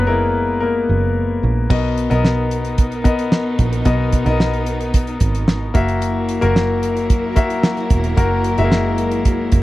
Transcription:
Already playing: picked electric bass F#1, grand piano A#3 B3 C#4 D#4 A#4 B4 C#5 D#5
0.07 grand piano G#3 A#3 E4 A#4
0.60 grand piano A#3 A#4
0.89 picked electric bass F#1
1.43 picked electric bass A#1
1.70 picked electric bass B1, grand piano B2 B3 A#4 D#5, string section B3 D#4 A#4, kick, crash
1.98 closed hi-hat
2.10 picked electric bass B1, grand piano B3 A#4 D#5, closed hi-hat
2.25 snare
2.51 closed hi-hat
2.65 closed hi-hat
2.78 kick, closed hi-hat
2.92 closed hi-hat
3.04 grand piano B3 A#4 D#5, kick, closed hi-hat
3.19 closed hi-hat
3.32 snare
3.59 picked electric bass A#1, kick, closed hi-hat
3.73 closed hi-hat
3.85 picked electric bass B1, grand piano B2 B3 A#4 D#5, kick, closed hi-hat
4.12 kick, closed hi-hat
4.26 picked electric bass B1, grand piano B3 A#4 D#5, closed hi-hat
4.40 snare
4.54 closed hi-hat
4.66 closed hi-hat
4.81 closed hi-hat
4.94 kick, closed hi-hat
5.07 closed hi-hat
5.20 picked electric bass G#1, kick, closed hi-hat
5.35 closed hi-hat
5.48 snare
5.74 picked electric bass F#1, string section F#3 E4 A#4, grand piano A#3 F#4 E5, kick, closed hi-hat
5.88 closed hi-hat
6.02 closed hi-hat
6.29 closed hi-hat
6.41 picked electric bass F#1, grand piano A#3 F#4 A#4, closed hi-hat
6.56 snare
6.83 closed hi-hat
6.97 closed hi-hat
7.10 kick, closed hi-hat
7.35 grand piano A#3 F#4 E5, kick, closed hi-hat
7.50 closed hi-hat
7.63 snare
7.77 snare, closed hi-hat
7.90 picked electric bass E1, kick, closed hi-hat
8.04 closed hi-hat
8.17 picked electric bass F#1, grand piano A#3 F#4 A#4, kick, closed hi-hat
8.44 closed hi-hat
8.58 picked electric bass F#1, grand piano G#3 F#4 E5, closed hi-hat
8.64 grand piano A#3
8.72 snare
8.98 closed hi-hat
9.11 closed hi-hat
9.25 kick, closed hi-hat
9.52 picked electric bass F#1, kick, closed hi-hat

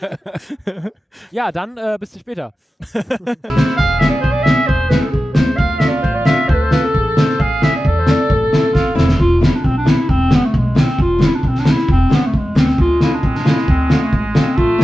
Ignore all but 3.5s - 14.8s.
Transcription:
Already playing: upright bass B1, cor anglais E4
3.54 nylon-string guitar G#3 B3 E4, clarinet C5, snare
3.68 snare
3.77 upright bass E1, cor anglais G#4, clarinet F5, kick
4.00 nylon-string guitar G#3 B3 E4, clarinet E5, snare
4.10 clarinet D5
4.21 upright bass B1, clarinet C5, kick
4.32 clarinet D5
4.43 nylon-string guitar G#3 B3 E4, clarinet E5, snare
4.67 upright bass E1, clarinet C5, kick
4.89 nylon-string guitar G#3 B3 E4, clarinet B4, snare
5.01 clarinet A4
5.12 upright bass B1, clarinet G#4, kick
5.34 upright bass D2, nylon-string guitar G#3 B3 E4, clarinet C5, snare
5.57 upright bass D2, cor anglais F4, clarinet F5, kick
5.79 nylon-string guitar A3 D4 F4, clarinet E5, snare
5.89 clarinet D5
6.02 upright bass A1, clarinet C5, kick
6.14 clarinet D5
6.25 nylon-string guitar A3 D4 F4, clarinet E5, snare
6.48 upright bass D2, cor anglais A4, clarinet C5, kick
6.54 clarinet B4
6.62 clarinet C5
6.71 nylon-string guitar A3 D4 F4, clarinet B4, snare
6.85 clarinet A4
6.94 upright bass A1, kick
6.98 clarinet G#4
7.17 nylon-string guitar A3 D4 E4, clarinet C5, snare
7.29 snare
7.40 upright bass A1, cor anglais G#4, clarinet F5, kick
7.62 nylon-string guitar A3 C4 E4, clarinet E5, snare
7.76 clarinet D5
7.85 upright bass E2, cor anglais A4, kick
7.99 clarinet C5
8.07 nylon-string guitar A3 C4 E4, snare
8.11 clarinet D5
8.30 upright bass A1, clarinet A4, kick
8.52 upright bass A1, nylon-string guitar A3 C4 E4, snare
8.73 upright bass G#1, cor anglais F4, kick, snare
8.95 upright bass E1, nylon-string guitar A3 C4 E4, cor anglais E4, snare
9.09 snare
9.20 upright bass E1, clarinet F4, kick
9.41 nylon-string guitar G#3 B3 E4, snare
9.46 clarinet E4
9.55 clarinet D4
9.64 upright bass B1, clarinet C4, kick
9.78 clarinet D4
9.85 nylon-string guitar G#3 B3 E4, clarinet E4, snare
10.09 upright bass E1, clarinet C4, kick
10.30 nylon-string guitar G#3 B3 D4, snare
10.35 clarinet B3
10.45 clarinet A3
10.54 upright bass B1, clarinet G#3, kick
10.75 nylon-string guitar G#3 B3 E4, snare
10.80 clarinet C4
10.87 snare
10.99 upright bass E1, clarinet F4, kick
11.18 nylon-string guitar G#3 B3 E4, snare
11.25 clarinet E4
11.35 clarinet D4
11.43 upright bass B1, kick
11.48 clarinet C4
11.55 snare
11.60 clarinet D4
11.64 nylon-string guitar G#3 B3 E4, snare
11.71 clarinet E4
11.78 snare
11.89 upright bass E1, clarinet C4, kick
12.10 nylon-string guitar G#3 B3 D4, snare
12.15 clarinet B3
12.26 clarinet A3
12.34 upright bass E2, clarinet G#3, kick
12.55 upright bass D2, nylon-string guitar G#3 B3 D4, clarinet C4, snare
12.68 snare
12.78 upright bass D2, cor anglais G#3, clarinet F4, kick
13.01 nylon-string guitar A3 D4 F4, clarinet E4, snare
13.14 clarinet D4
13.23 upright bass A1, clarinet C4, kick
13.35 clarinet D4, snare
13.45 nylon-string guitar A3 D4 F4, clarinet E4, snare
13.57 snare
13.68 upright bass D2, clarinet C4, kick
13.89 nylon-string guitar A3 D4 F4, clarinet B3, snare
14.03 clarinet A3
14.13 upright bass A1, clarinet G#3, kick
14.34 nylon-string guitar A3 D4 F4, clarinet C4, snare
14.57 upright bass A1, cor anglais A3, clarinet F4, kick
14.78 nylon-string guitar A3 C4 E4, snare

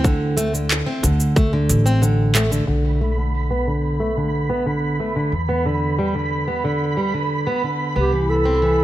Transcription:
Already playing: upright bass D2
0.04 steel-string acoustic guitar D3, kick, shaker
0.37 steel-string acoustic guitar A3, closed hi-hat, shaker
0.54 steel-string acoustic guitar D3, shaker
0.71 clap, shaker
0.86 steel-string acoustic guitar C4
1.03 upright bass D2, steel-string acoustic guitar D3, kick, closed hi-hat, shaker
1.20 shaker
1.36 steel-string acoustic guitar A3, kick, shaker
1.53 steel-string acoustic guitar D3
1.69 upright bass A1, closed hi-hat, shaker
1.86 steel-string acoustic guitar C4, shaker
2.02 steel-string acoustic guitar D3, shaker
2.35 steel-string acoustic guitar A3, clap, closed hi-hat, shaker
2.51 steel-string acoustic guitar D3, shaker
2.67 upright bass B1, steel-string acoustic guitar D3, synth texture B5
3.01 steel-string acoustic guitar A3
3.17 steel-string acoustic guitar D3
3.51 steel-string acoustic guitar B3
3.67 steel-string acoustic guitar D3
4.00 steel-string acoustic guitar A3
4.17 steel-string acoustic guitar D3
4.50 steel-string acoustic guitar B3
4.66 steel-string acoustic guitar D3
5.00 steel-string acoustic guitar A3
5.16 steel-string acoustic guitar D3
5.32 upright bass E2
5.49 steel-string acoustic guitar B3
5.66 steel-string acoustic guitar D3
5.99 steel-string acoustic guitar G3
6.15 steel-string acoustic guitar D3
6.48 steel-string acoustic guitar B3
6.64 steel-string acoustic guitar D3
6.97 steel-string acoustic guitar G3
7.14 steel-string acoustic guitar D3
7.47 steel-string acoustic guitar B3
7.63 steel-string acoustic guitar D3
7.96 upright bass C2, steel-string acoustic guitar B3, clarinet G4
8.12 steel-string acoustic guitar E3
8.30 clarinet A4
8.45 steel-string acoustic guitar C4
8.62 steel-string acoustic guitar E3

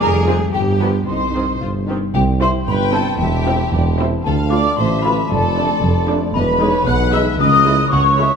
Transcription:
Already playing: harp C5
0.00 tuba F1, harp F2, double bass section F2, cello section G#4, violin section A#4, flute section A#5
0.19 harp C4
0.26 viola section G#3 C4, violin section F4 G#4, flute section G#5
0.37 harp F4
0.53 tuba G1, double bass section G2, harp G2, cello section G4, violin section G4, flute section G5
0.72 harp B3
0.79 viola section F3 B3, violin section D4 B4, flute section B5
0.89 harp F4 G4
1.07 tuba C2, double bass section C2, harp C3, cello section D#4, violin section C5, flute section C6
1.26 harp G3
1.32 viola section D#3 C4, violin section D#4
1.43 harp C4
1.61 double bass section G1, tuba G1, harp D#4, cello section F4
1.79 harp G4
1.86 viola section D#3 C4, violin section D#4, cello section G4
1.96 harp C4
2.14 tuba C2, double bass section C2, cello section C2, harp C3, violin section G4, flute section G5, glockenspiel G5
2.28 harp C4
2.41 viola section C4 E4, harp G4, violin section C5, flute section C6, glockenspiel C6
2.54 harp E5
2.66 tuba G1, double bass section G1, cello section G2, violin section B4 G5, harp G5, flute section B5, glockenspiel B5
2.80 harp E5
2.92 viola section C4 E4, violin section A4, glockenspiel A5, flute section A5
3.07 harp E4
3.18 tuba E1, double bass section E1, cello section E2, harp E3, violin section G4 E5, glockenspiel G5, flute section G5
3.33 harp E4
3.46 viola section C4 E4, harp C5
3.72 tuba E1, double bass section E1, cello section E2, violin section D5, harp C6
3.85 harp G5
3.98 viola section C4 E4, violin section C5, harp E5
4.12 harp G4
4.24 double bass section D2, tuba D2, cello section D2, harp D3, violin section A4 F5, glockenspiel A5, flute section A5
4.38 harp A3
4.51 viola section A3 F4, harp D5, violin section D5, glockenspiel D6, flute section D6
4.65 harp F5
4.77 tuba A1, double bass section A1, cello section A2, violin section C5 E5, glockenspiel C6, flute section C6
4.91 harp F5
5.02 viola section A3 F4, violin section B4, glockenspiel B5, flute section B5
5.17 harp F4
5.28 tuba F1, double bass section F1, cello section F2, harp F3, violin section A4 D5, glockenspiel A5, flute section A5
5.44 harp F4
5.57 viola section A3 D4, harp A4
5.82 tuba F1, double bass section F1, cello section F2, harp A5
6.09 viola section A3 D4, harp F5
6.23 harp D5
6.34 tuba E1, double bass section E1, cello section E2, harp E3, violin section B4 D#5, glockenspiel B5, flute section B5
6.48 harp D#4
6.61 viola section G#3 D#4, harp G#4, violin section C#5
6.87 tuba B1, double bass section B1, cello section B2, violin section B4 F#5, harp G#5, glockenspiel F#6, flute section F#6
7.00 harp B5
7.12 viola section G#3 D#4, harp D#5, violin section E5, glockenspiel E6, flute section E6
7.26 harp B4
7.38 double bass section C#2, tuba C#2, harp C#3, cello section C#3, violin section A#4 D#5, flute section D#6, glockenspiel D#6
7.51 harp G#3
7.65 viola section G#3 E4, harp A#4
7.91 tuba C#2, double bass section C#2, cello section C#3, violin section C#5 F#5, harp A#5, flute section C#6, glockenspiel C#6
8.03 harp E5
8.17 viola section G#3 E4, harp G#4, violin section E5
8.30 harp E4

